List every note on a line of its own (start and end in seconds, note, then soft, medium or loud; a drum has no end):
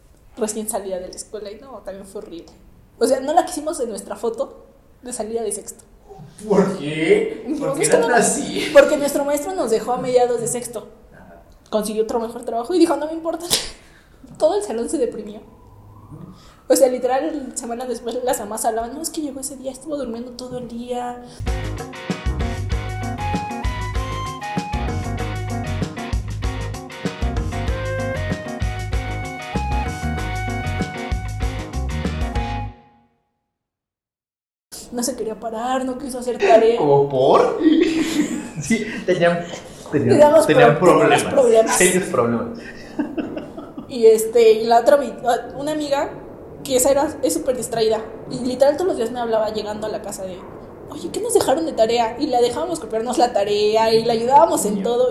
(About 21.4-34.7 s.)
21.46 21.74 G#1 medium
21.46 21.60 C4 medium
21.46 21.66 F#4 medium
21.46 21.60 F#4 medium
21.46 21.67 A#4 medium
21.46 21.67 C5 medium
21.46 kick loud
21.46 closed hi-hat loud
21.46 cowbell medium
21.46 muted conga soft
21.63 21.75 G#2 medium
21.63 21.75 D#3 medium
21.63 snare soft
21.63 closed hi-hat soft
21.63 muted conga soft
21.77 21.91 C4 medium
21.77 21.91 F#4 medium
21.77 muted overdriven electric guitar stroke soft
21.77 closed hi-hat medium
21.77 cowbell medium
21.77 high conga soft
21.93 22.07 F#4 soft
21.93 22.08 A#4 medium
21.93 22.08 C5 medium
21.93 closed hi-hat soft
22.08 22.16 C4 soft
22.08 22.28 F#4 medium
22.08 22.17 F#4 soft
22.08 22.24 A#4 medium
22.08 22.24 D#5 medium
22.08 snare medium
22.08 cowbell medium
22.25 22.39 C2 medium
22.25 22.38 G#2 medium
22.25 22.38 D#3 medium
22.25 muted overdriven electric guitar stroke soft
22.25 kick medium
22.25 closed hi-hat medium
22.40 22.55 F#1 loud
22.40 22.53 A#3 medium
22.40 22.53 C4 medium
22.40 22.55 F#4 medium
22.40 22.53 F#4 medium
22.40 22.55 A#4 medium
22.40 22.55 C5 medium
22.40 kick medium
22.40 open hi-hat medium
22.40 cowbell medium
22.40 high conga medium
22.40 low conga medium
22.56 22.70 G1 medium
22.56 muted overdriven electric guitar stroke soft
22.56 closed hi-hat medium
22.70 23.13 G#1 loud
22.70 22.84 G#2 medium
22.70 22.84 D#3 medium
22.70 22.90 F#4 medium
22.70 22.87 A#4 medium
22.70 22.86 C5 medium
22.70 23.16 F#5 medium
22.70 kick loud
22.70 closed hi-hat medium
22.70 cowbell medium
22.70 muted conga soft
22.88 muted overdriven electric guitar stroke soft
22.88 closed hi-hat medium
22.88 muted conga soft
23.01 23.15 A#3 medium
23.01 23.15 C4 medium
23.01 23.15 F#4 medium
23.01 muted overdriven electric guitar stroke soft
23.01 closed hi-hat medium
23.18 23.32 F#1 medium
23.18 23.25 C4 soft
23.18 23.33 F#4 soft
23.18 23.25 F#4 soft
23.18 23.33 A#4 medium
23.18 23.32 C5 medium
23.18 23.64 G#5 loud
23.18 closed hi-hat soft
23.18 high conga medium
23.33 23.47 G#2 medium
23.33 23.46 D#3 medium
23.33 snare loud
23.33 cowbell medium
23.33 muted conga soft
23.33 high conga medium
23.50 23.61 A#3 medium
23.50 23.61 C4 medium
23.50 23.61 F#4 medium
23.50 muted overdriven electric guitar stroke medium
23.50 closed hi-hat medium
23.62 23.92 G#1 medium
23.62 23.72 C4 soft
23.62 23.84 F#4 medium
23.62 23.72 F#4 medium
23.62 23.80 A#4 medium
23.62 23.80 D#5 medium
23.62 23.94 B5 loud
23.62 kick loud
23.62 closed hi-hat medium
23.62 low conga medium
23.80 muted overdriven electric guitar stroke soft
23.80 snare soft
23.80 closed hi-hat medium
23.94 24.23 G#1 medium
23.94 24.08 C4 medium
23.94 24.14 F#4 medium
23.94 24.09 F#4 medium
23.94 24.15 A#4 loud
23.94 24.15 C5 loud
23.94 24.39 C6 loud
23.94 kick medium
23.94 closed hi-hat loud
23.94 cowbell medium
23.94 muted conga soft
24.11 24.23 G#2 medium
24.11 24.23 D#3 medium
24.11 closed hi-hat soft
24.11 muted conga soft
24.25 24.39 C4 medium
24.25 24.39 F#4 medium
24.25 muted overdriven electric guitar stroke soft
24.25 closed hi-hat medium
24.25 high conga medium
24.41 24.55 F#4 medium
24.41 24.56 A#4 medium
24.41 24.56 D#5 medium
24.41 24.88 G#5 medium
24.41 closed hi-hat medium
24.56 muted overdriven electric guitar stroke soft
24.56 snare loud
24.56 cowbell medium
24.56 muted conga soft
24.73 24.86 C2 medium
24.73 24.85 A#3 medium
24.73 24.85 C4 medium
24.73 24.86 F#4 medium
24.73 24.85 F#4 medium
24.73 24.86 A#4 medium
24.73 24.88 D#5 medium
24.73 kick loud
24.73 closed hi-hat medium
24.73 muted conga soft
24.86 25.03 F#1 loud
24.86 25.01 G#2 medium
24.86 25.01 D#3 medium
24.86 25.16 F#5 medium
24.86 muted overdriven electric guitar stroke soft
24.86 open hi-hat medium
24.86 cowbell medium
24.86 high conga medium
24.86 low conga medium
25.03 25.18 G1 medium
25.03 25.16 A#3 medium
25.03 25.16 C4 medium
25.03 25.17 F#4 medium
25.03 muted overdriven electric guitar stroke medium
25.03 closed hi-hat medium
25.17 25.61 G#1 loud
25.17 25.32 G#2 medium
25.17 25.32 D#3 medium
25.17 25.38 F#4 loud
25.17 25.33 A#4 loud
25.17 25.33 C5 loud
25.17 25.76 F#5 medium
25.17 closed hi-hat medium
25.17 cowbell medium
25.34 muted overdriven electric guitar stroke medium
25.34 closed hi-hat soft
25.34 muted conga soft
25.48 25.63 A#3 medium
25.48 25.63 C4 medium
25.48 25.63 F#4 medium
25.48 muted overdriven electric guitar stroke soft
25.48 closed hi-hat medium
25.64 25.80 F#1 medium
25.64 25.73 C4 soft
25.64 25.79 F#4 soft
25.64 25.80 A#4 medium
25.64 25.80 D#5 medium
25.64 closed hi-hat soft
25.64 high conga medium
25.80 25.94 G#2 medium
25.80 25.94 D#3 medium
25.80 muted overdriven electric guitar stroke soft
25.80 snare loud
25.80 cowbell medium
25.80 muted conga soft
25.80 high conga medium
25.97 26.09 A#3 medium
25.97 26.09 C4 medium
25.97 26.09 F#4 medium
25.97 26.10 F#4 medium
25.97 26.11 A#4 medium
25.97 26.11 C5 loud
25.97 closed hi-hat medium
25.97 muted conga soft
26.11 26.40 G#1 medium
26.11 26.19 C4 soft
26.11 26.19 F#4 medium
26.11 muted overdriven electric guitar stroke soft
26.11 kick loud
26.11 closed hi-hat loud
26.11 low conga medium
26.28 muted overdriven electric guitar stroke soft
26.28 snare soft
26.28 closed hi-hat medium
26.42 26.71 G#1 medium
26.42 26.56 C4 medium
26.42 26.63 F#4 loud
26.42 26.56 F#4 medium
26.42 26.63 A#4 loud
26.42 26.63 C5 medium
26.42 kick medium
26.42 closed hi-hat medium
26.42 cowbell medium
26.42 muted conga soft
26.59 26.71 G#2 medium
26.59 26.71 D#3 medium
26.59 snare soft
26.59 closed hi-hat soft
26.73 26.87 C4 medium
26.73 26.87 F#4 medium
26.73 muted overdriven electric guitar stroke soft
26.73 closed hi-hat medium
26.73 high conga soft
26.90 27.04 F#4 medium
26.90 27.05 A#4 medium
26.90 27.05 C5 medium
26.90 closed hi-hat medium
27.04 27.25 F#4 loud
27.04 27.26 A#4 loud
27.04 27.26 D#5 loud
27.04 snare loud
27.04 cowbell medium
27.04 muted conga soft
27.21 27.35 C2 medium
27.21 27.33 A#3 medium
27.21 27.33 C4 medium
27.21 27.34 F#4 medium
27.21 kick medium
27.21 closed hi-hat medium
27.21 muted conga soft
27.36 27.51 F#1 loud
27.36 27.50 G#2 medium
27.36 27.49 D#3 medium
27.36 muted overdriven electric guitar stroke medium
27.36 kick loud
27.36 open hi-hat medium
27.36 cowbell medium
27.36 high conga medium
27.36 low conga medium
27.52 27.66 G1 medium
27.52 27.64 A#3 medium
27.52 27.64 C4 medium
27.52 27.64 F#4 medium
27.52 27.66 F#4 medium
27.52 27.67 A#4 medium
27.52 27.67 C5 medium
27.52 closed hi-hat medium
27.67 28.09 G#1 loud
27.67 27.80 G#2 medium
27.67 27.80 D#3 medium
27.67 27.88 F#4 medium
27.67 27.84 A#4 loud
27.67 28.17 C5 loud
27.67 27.83 C5 medium
27.67 kick loud
27.67 closed hi-hat medium
27.67 cowbell medium
27.67 muted conga soft
27.84 muted overdriven electric guitar stroke soft
27.84 closed hi-hat medium
27.98 28.11 A#3 medium
27.98 28.12 C4 medium
27.98 28.12 F#4 loud
27.98 muted overdriven electric guitar stroke soft
27.98 closed hi-hat medium
28.14 28.29 F#1 medium
28.14 28.30 F#4 medium
28.14 28.30 A#4 medium
28.14 28.29 C5 medium
28.14 28.61 D#5 loud
28.14 closed hi-hat soft
28.14 high conga medium
28.30 28.43 G#2 medium
28.30 28.43 D#3 medium
28.30 snare loud
28.30 cowbell medium
28.30 muted conga soft
28.30 high conga medium
28.45 28.58 A#3 medium
28.45 28.58 C4 medium
28.45 28.58 F#4 medium
28.45 muted overdriven electric guitar stroke medium
28.45 closed hi-hat medium
28.45 muted conga soft
28.60 28.89 G#1 medium
28.60 28.68 C4 soft
28.60 28.80 F#4 medium
28.60 28.68 F#4 medium
28.60 28.78 A#4 medium
28.60 28.77 D#5 loud
28.60 28.91 F#5 loud
28.60 kick loud
28.60 closed hi-hat medium
28.60 low conga medium
28.77 muted overdriven electric guitar stroke soft
28.77 snare soft
28.77 closed hi-hat medium
28.91 29.20 G#1 medium
28.91 29.05 C4 medium
28.91 29.12 F#4 medium
28.91 29.05 F#4 medium
28.91 29.13 A#4 medium
28.91 29.13 C5 medium
28.91 29.55 F#5 loud
28.91 kick loud
28.91 closed hi-hat loud
28.91 cowbell medium
28.91 muted conga soft
29.08 29.20 G#2 medium
29.08 29.20 D#3 medium
29.08 closed hi-hat soft
29.08 muted conga soft
29.23 29.36 C4 medium
29.23 29.36 F#4 medium
29.23 muted overdriven electric guitar stroke soft
29.23 closed hi-hat medium
29.23 high conga soft
29.40 29.53 F#4 medium
29.40 29.54 A#4 medium
29.40 29.54 D#5 medium
29.40 closed hi-hat soft
29.53 29.82 C2 loud
29.53 29.85 G#5 loud
29.53 muted overdriven electric guitar stroke soft
29.53 snare loud
29.53 cowbell medium
29.70 29.82 A#3 medium
29.70 29.82 C4 medium
29.70 29.82 F#4 medium
29.70 29.84 F#4 medium
29.70 29.85 A#4 medium
29.70 29.86 D#5 medium
29.70 kick loud
29.70 closed hi-hat medium
29.70 muted conga soft
29.84 29.98 G#2 medium
29.84 29.98 D#3 medium
29.84 32.03 F#5 loud
29.84 muted overdriven electric guitar stroke soft
29.84 cowbell medium
29.84 high conga medium
29.84 low conga medium
29.88 open hi-hat medium
30.02 30.16 D#2 medium
30.02 30.14 A#3 medium
30.02 30.14 C4 medium
30.02 30.14 F#4 medium
30.02 muted overdriven electric guitar stroke medium
30.02 closed hi-hat medium
30.16 30.59 G#1 loud
30.16 30.30 G#2 medium
30.16 30.30 D#3 medium
30.16 30.37 F#4 medium
30.16 30.33 A#4 loud
30.16 30.32 C5 medium
30.16 closed hi-hat medium
30.16 cowbell medium
30.16 muted conga soft
30.33 muted overdriven electric guitar stroke soft
30.33 closed hi-hat medium
30.33 muted conga soft
30.47 30.61 A#3 medium
30.47 30.61 C4 medium
30.47 30.61 F#4 loud
30.47 muted overdriven electric guitar stroke soft
30.47 closed hi-hat medium
30.64 30.78 F#1 medium
30.64 30.71 C4 soft
30.64 30.71 F#4 soft
30.64 30.77 F#4 soft
30.64 30.78 A#4 medium
30.64 30.78 D#5 medium
30.64 closed hi-hat medium
30.64 high conga medium
30.78 30.92 G#2 medium
30.78 30.92 D#3 medium
30.78 muted overdriven electric guitar stroke soft
30.78 snare loud
30.78 cowbell medium
30.78 high conga medium
30.94 31.07 A#3 medium
30.94 31.07 C4 medium
30.94 31.09 F#4 medium
30.94 31.07 F#4 medium
30.94 31.10 A#4 medium
30.94 31.10 C5 medium
30.94 closed hi-hat medium
31.10 31.39 G#1 medium
31.10 31.17 C4 soft
31.10 31.18 F#4 medium
31.10 muted overdriven electric guitar stroke soft
31.10 kick loud
31.10 closed hi-hat medium
31.10 low conga medium
31.25 muted overdriven electric guitar stroke medium
31.25 closed hi-hat medium
31.40 31.57 G#1 medium
31.40 31.54 C4 medium
31.40 31.61 F#4 medium
31.40 31.55 F#4 medium
31.40 31.61 A#4 loud
31.40 31.61 C5 loud
31.40 kick medium
31.40 closed hi-hat loud
31.40 cowbell medium
31.40 muted conga soft
31.59 31.70 G#2 medium
31.59 31.70 D#3 medium
31.59 snare soft
31.59 closed hi-hat soft
31.59 muted conga soft
31.73 31.88 C2 medium
31.73 31.86 C4 medium
31.73 31.86 F#4 medium
31.73 muted overdriven electric guitar stroke soft
31.73 closed hi-hat medium
31.73 high conga medium
31.89 32.03 D#2 medium
31.89 32.03 F#4 medium
31.89 32.04 A#4 medium
31.89 32.03 C5 medium
31.89 closed hi-hat soft
32.04 32.19 D#2 medium
32.04 32.25 F#4 medium
32.04 32.25 A#4 medium
32.04 32.26 D#5 loud
32.04 snare loud
32.04 cowbell medium
32.04 muted conga soft
32.21 32.32 A#3 medium
32.21 32.32 C4 medium
32.21 32.32 F#4 medium
32.21 kick medium
32.21 closed hi-hat medium
32.21 muted conga soft
32.33 32.65 G#1 loud
32.33 32.59 A#3 medium
32.33 32.59 C4 medium
32.33 32.55 F#4 medium
32.33 32.59 F#4 loud
32.33 32.55 A#4 medium
32.33 32.56 C5 medium
32.33 32.63 G#5 medium
32.33 kick loud
32.33 crash medium
32.33 cowbell medium
32.33 high conga medium